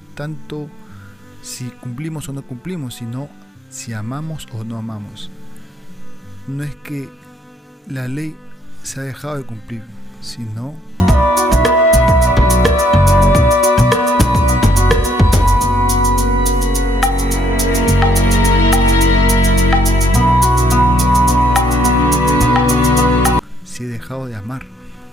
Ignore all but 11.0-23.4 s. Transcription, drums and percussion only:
11.08 kick, cabasa
11.37 cabasa
11.52 cabasa
11.65 cross-stick, cabasa
11.94 cabasa
12.08 kick, cabasa
12.22 cabasa
12.37 frame drum
12.50 cabasa
12.65 kick, cross-stick, cabasa
12.79 cabasa
13.07 cabasa
13.22 cabasa
13.35 kick, cabasa
13.51 cabasa
13.64 cabasa
13.79 cabasa
13.92 cross-stick, cabasa
14.07 cabasa
14.20 frame drum, cabasa
14.35 kick, cabasa
14.48 cabasa
14.63 frame drum, cabasa
14.77 cabasa
14.91 kick, cross-stick, cabasa
15.04 cabasa
15.20 kick
15.33 kick, frame drum, cabasa
15.48 cabasa
15.61 cabasa
15.90 cabasa
16.05 cabasa
16.18 cabasa
16.46 cabasa
16.62 cabasa
16.75 cabasa
17.03 cabasa, low woodblock
17.19 cabasa
17.31 cabasa
17.60 cabasa
17.75 cabasa
17.88 cabasa
18.02 low woodblock
18.16 cabasa
18.31 cabasa
18.45 cabasa
18.73 cabasa, low woodblock
18.88 cabasa
19.01 cabasa
19.30 cabasa
19.44 cabasa
19.58 cabasa
19.73 low woodblock
19.86 cabasa
20.01 cabasa
20.14 cabasa
20.43 cabasa
20.57 cabasa
20.71 cabasa
20.99 cabasa
21.15 cabasa
21.28 cabasa
21.56 cabasa, low woodblock
21.71 cabasa
21.85 cabasa
22.12 cabasa
22.27 cabasa
22.41 cabasa
22.56 low woodblock
22.69 cabasa
22.84 cabasa
22.97 cabasa
23.25 cabasa, low woodblock

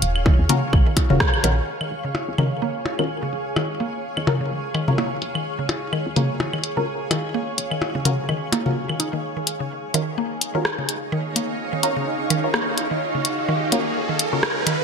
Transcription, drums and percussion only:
0.02 closed hi-hat
0.16 claves
0.26 kick, percussion blips
0.49 closed hi-hat, mid tom
0.73 kick, claves
0.97 kick, closed hi-hat, percussion blips
1.10 mid tom
1.20 kick, cross-stick
1.34 claves
1.44 closed hi-hat
1.81 claves
1.91 closed hi-hat
2.15 percussion blips
2.38 mid tom, claves
2.86 percussion blips
2.99 claves
3.33 closed hi-hat
3.56 percussion blips, claves
3.80 closed hi-hat
4.17 claves
4.27 closed hi-hat, mid tom, percussion blips
4.74 closed hi-hat, claves
4.88 mid tom
4.98 percussion blips
5.22 closed hi-hat
5.35 claves
5.69 closed hi-hat, percussion blips
5.93 claves
6.16 closed hi-hat, mid tom
6.40 percussion blips
6.53 claves
6.64 closed hi-hat
7.11 closed hi-hat, percussion blips, claves
7.58 closed hi-hat
7.71 claves
7.82 percussion blips
8.05 closed hi-hat, mid tom
8.29 claves
8.52 closed hi-hat, percussion blips
8.66 mid tom
8.89 claves
9.00 closed hi-hat
9.47 closed hi-hat
9.94 closed hi-hat
10.41 closed hi-hat
10.65 cross-stick
10.89 closed hi-hat
11.36 closed hi-hat
11.83 closed hi-hat
12.30 closed hi-hat
12.54 cross-stick
12.78 closed hi-hat
13.25 closed hi-hat
13.72 closed hi-hat
14.19 closed hi-hat
14.43 cross-stick
14.67 closed hi-hat

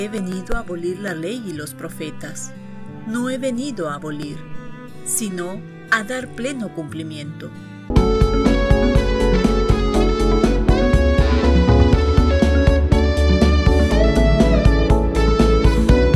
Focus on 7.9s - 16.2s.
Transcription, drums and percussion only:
7.96 kick, closed hi-hat
8.21 kick, closed hi-hat
8.46 snare, closed hi-hat
8.70 kick, closed hi-hat
8.95 kick, closed hi-hat
9.20 closed hi-hat
9.44 snare, closed hi-hat
9.69 kick, closed hi-hat
9.94 closed hi-hat
10.20 closed hi-hat
10.44 snare, closed hi-hat
10.69 kick, closed hi-hat
10.93 kick, closed hi-hat
11.18 kick, closed hi-hat
11.43 snare
11.55 high tom
11.68 mid tom
11.80 floor tom
11.92 kick, crash
12.17 kick, closed hi-hat
12.42 snare, closed hi-hat
12.67 kick, closed hi-hat
12.92 kick, closed hi-hat
13.17 closed hi-hat
13.41 snare, closed hi-hat
13.66 kick, open hi-hat
13.91 closed hi-hat
14.16 closed hi-hat
14.40 snare, closed hi-hat
14.65 kick, closed hi-hat
14.90 kick, closed hi-hat
15.15 closed hi-hat
15.39 snare, closed hi-hat
15.64 kick, open hi-hat
15.89 kick, closed hi-hat

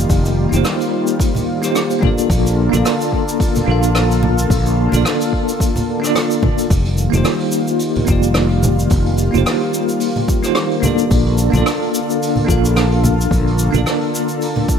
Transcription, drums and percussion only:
0.10 kick, open hi-hat, shaker
0.25 open hi-hat, shaker
0.53 high conga, shaker
0.64 cross-stick, open hi-hat, shaker
0.80 open hi-hat, shaker
1.07 shaker
1.20 kick, open hi-hat, shaker
1.35 open hi-hat, high conga, low conga, shaker
1.63 cross-stick, shaker
1.75 cross-stick, open hi-hat, shaker
1.90 open hi-hat, shaker
2.02 kick, high conga, low conga
2.18 shaker
2.30 kick, open hi-hat, shaker
2.45 open hi-hat, shaker
2.73 high conga, shaker
2.85 cross-stick, open hi-hat, shaker
3.00 open hi-hat, shaker
3.12 kick
3.28 shaker
3.40 kick, open hi-hat, shaker
3.55 open hi-hat, high conga, low conga, shaker
3.83 shaker
3.95 cross-stick, open hi-hat, shaker
4.11 open hi-hat, shaker
4.23 high conga, low conga
4.38 shaker
4.50 kick, open hi-hat, shaker
4.66 open hi-hat, shaker
4.92 open hi-hat, high conga, shaker
5.05 cross-stick, open hi-hat, shaker
5.20 open hi-hat, shaker
5.33 kick
5.48 open hi-hat, shaker
5.60 kick, open hi-hat, shaker
5.76 open hi-hat, high conga, low conga, shaker
6.04 cross-stick, open hi-hat, shaker
6.16 cross-stick, open hi-hat, shaker
6.30 open hi-hat, shaker
6.43 kick, high conga, low conga
6.58 open hi-hat, shaker
6.70 kick, open hi-hat, shaker
6.85 open hi-hat
6.97 shaker
7.13 high conga, shaker
7.25 cross-stick, open hi-hat, shaker
7.40 open hi-hat
7.52 shaker
7.68 shaker
7.79 open hi-hat, shaker
7.95 open hi-hat, high conga, low conga
8.07 kick, shaker
8.23 shaker
8.34 cross-stick, open hi-hat, shaker
8.50 open hi-hat
8.63 high conga, low conga, shaker
8.79 shaker
8.90 kick, open hi-hat, shaker
9.06 open hi-hat
9.18 shaker
9.34 high conga, shaker
9.46 cross-stick, open hi-hat, shaker
9.61 open hi-hat
9.74 shaker
9.89 shaker
10.00 open hi-hat, shaker
10.16 open hi-hat, high conga, low conga
10.28 kick, shaker
10.43 cross-stick, shaker
10.55 cross-stick, open hi-hat, shaker
10.71 open hi-hat
10.83 high conga, low conga, shaker
10.98 shaker
11.11 kick, open hi-hat, shaker
11.26 open hi-hat
11.38 shaker
11.54 high conga, shaker
11.66 cross-stick, open hi-hat, shaker
11.82 open hi-hat
11.94 shaker
12.10 shaker
12.22 open hi-hat, shaker
12.36 open hi-hat, high conga, low conga
12.48 kick, shaker
12.65 shaker
12.76 cross-stick, open hi-hat, shaker
12.92 open hi-hat
13.04 high conga, low conga, shaker
13.21 shaker
13.31 kick, open hi-hat, shaker
13.47 open hi-hat
13.58 shaker
13.74 high conga, shaker
13.86 cross-stick, open hi-hat, shaker
14.01 open hi-hat
14.15 shaker
14.28 shaker
14.41 open hi-hat, shaker
14.55 open hi-hat, high conga, low conga
14.69 kick, shaker

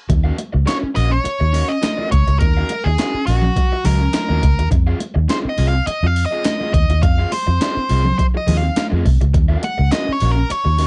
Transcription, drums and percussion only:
0.10 kick, closed hi-hat, muted conga
0.38 closed hi-hat, muted conga
0.67 snare, clap, closed hi-hat, high conga
0.96 open hi-hat
1.25 closed hi-hat
1.54 open hi-hat
1.83 snare, clap, closed hi-hat, high conga
1.99 high conga
2.12 kick, closed hi-hat
2.28 closed hi-hat
2.41 kick, closed hi-hat, muted conga
2.69 closed hi-hat, muted conga
2.98 snare, clap, closed hi-hat, high conga
3.27 open hi-hat
3.42 low conga
3.56 kick, closed hi-hat, muted conga
3.84 open hi-hat, low conga
4.13 snare, clap, closed hi-hat, high conga
4.30 high conga
4.43 kick, closed hi-hat
4.59 closed hi-hat
4.71 kick, closed hi-hat, muted conga
5.00 closed hi-hat, muted conga
5.29 snare, clap, closed hi-hat, high conga
5.58 open hi-hat
5.87 closed hi-hat
6.16 open hi-hat
6.44 snare, clap, closed hi-hat, high conga
6.61 high conga
6.74 kick, closed hi-hat
6.90 closed hi-hat
7.03 kick, closed hi-hat, muted conga
7.32 open hi-hat, muted conga
7.61 snare, clap, closed hi-hat, high conga
7.89 open hi-hat
8.05 low conga
8.19 kick, closed hi-hat
8.47 open hi-hat, low conga
8.76 snare, clap, closed hi-hat, high conga
8.92 high conga
9.06 kick, open hi-hat
9.21 closed hi-hat
9.34 kick, closed hi-hat, muted conga
9.63 closed hi-hat, muted conga
9.92 snare, clap, closed hi-hat, high conga
10.20 open hi-hat
10.50 closed hi-hat
10.78 open hi-hat

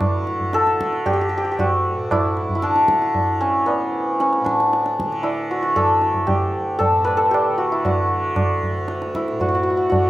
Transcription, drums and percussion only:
0.01 tabla na, tabla ge
0.27 tabla te
0.40 tabla ge
0.53 tabla te
0.67 tabla te
0.81 tabla ke
0.93 tabla te
1.06 tabla tin, tabla ge
1.59 tabla tin, tabla ge
2.11 tabla na, tabla ge
2.37 tabla te
2.49 tabla ge
2.62 tabla te
2.76 tabla te
2.88 tabla ke
3.02 tabla te
3.15 tabla tin, tabla ge
3.68 tabla tin
4.20 tabla te
4.33 tabla te
4.46 tabla ke
4.60 tabla te
4.73 tabla te
4.86 tabla te
5.00 tabla ke
5.12 tabla te
5.24 tabla tin
5.76 tabla na, tabla ge
6.02 tabla te
6.15 tabla ge
6.28 tabla tin, tabla ge
6.80 tabla tin, tabla ge
7.08 tabla na
7.34 tabla na
7.85 tabla tin, tabla ge
8.36 tabla na, tabla ge
8.63 tabla ge
8.88 tabla te
9.02 tabla te
9.15 tabla ke
9.28 tabla te
9.40 tabla tin, tabla ge
9.92 tabla tin, tabla ge

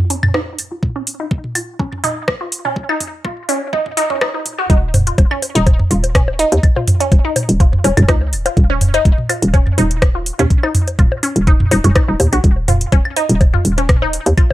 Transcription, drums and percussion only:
0.10 open hi-hat
0.23 mid tom, high tom, claves
0.34 cross-stick
0.59 open hi-hat
0.83 kick, high tom
1.07 open hi-hat
1.31 kick
1.44 high tom
1.55 open hi-hat, claves
1.79 kick
1.92 mid tom
2.04 open hi-hat, high tom
2.28 kick, cross-stick
2.52 open hi-hat
2.65 high tom
2.76 kick
2.89 claves
3.00 mid tom, open hi-hat
3.25 kick, high tom
3.49 open hi-hat
3.73 kick
3.86 mid tom, high tom
3.97 open hi-hat
4.10 mid tom
4.21 kick, cross-stick, claves
4.46 open hi-hat, high tom
4.70 kick, closed hi-hat
4.94 mid tom, open hi-hat, high tom, high bongo
5.07 closed hi-hat
5.18 kick, closed hi-hat, high bongo
5.31 claves
5.42 open hi-hat, high bongo
5.55 closed hi-hat, high tom
5.67 kick, closed hi-hat, high bongo
5.80 mid tom
5.91 open hi-hat
6.04 closed hi-hat, high bongo
6.15 kick, cross-stick, closed hi-hat, high tom
6.28 high bongo
6.39 open hi-hat
6.52 closed hi-hat, high bongo
6.63 kick, closed hi-hat, claves
6.76 high tom, high bongo
6.88 mid tom, open hi-hat
7.00 closed hi-hat
7.12 kick, closed hi-hat, high bongo
7.36 open hi-hat, high tom, high bongo
7.49 closed hi-hat
7.60 kick, closed hi-hat, high bongo
7.73 mid tom
7.84 open hi-hat, high bongo
7.97 closed hi-hat, mid tom, high tom, claves
8.09 kick, cross-stick, closed hi-hat
8.21 high bongo
8.33 open hi-hat
8.46 closed hi-hat, high bongo
8.57 kick, closed hi-hat, high tom
8.70 high bongo
8.81 mid tom, open hi-hat
8.94 closed hi-hat, high bongo
9.05 kick, closed hi-hat
9.18 high tom
9.29 open hi-hat, high bongo, claves
9.42 closed hi-hat
9.54 kick, closed hi-hat, high bongo
9.67 mid tom
9.78 open hi-hat, high tom, high bongo
9.91 closed hi-hat
10.02 kick, cross-stick, closed hi-hat, high bongo
10.26 open hi-hat
10.39 closed hi-hat, high tom, high bongo
10.50 kick, closed hi-hat
10.63 high bongo, claves
10.75 mid tom, open hi-hat
10.88 closed hi-hat, high bongo
10.99 kick, closed hi-hat, high tom
11.12 high bongo
11.23 open hi-hat
11.36 closed hi-hat
11.47 kick, closed hi-hat, high bongo
11.60 mid tom, high tom
11.71 open hi-hat, high bongo
11.84 closed hi-hat, mid tom
11.96 kick, cross-stick, closed hi-hat, high bongo, claves
12.20 open hi-hat, high tom, high bongo
12.33 closed hi-hat
12.44 kick, closed hi-hat
12.68 mid tom, open hi-hat, high tom, high bongo
12.81 closed hi-hat
12.92 kick, closed hi-hat, high bongo
13.05 claves
13.16 open hi-hat, high bongo
13.29 closed hi-hat, high tom
13.41 kick, closed hi-hat, high bongo
13.54 mid tom
13.65 open hi-hat
13.78 closed hi-hat, high bongo
13.89 kick, cross-stick, closed hi-hat, high tom
14.02 high bongo
14.13 open hi-hat
14.26 closed hi-hat, high bongo
14.38 kick, closed hi-hat, claves

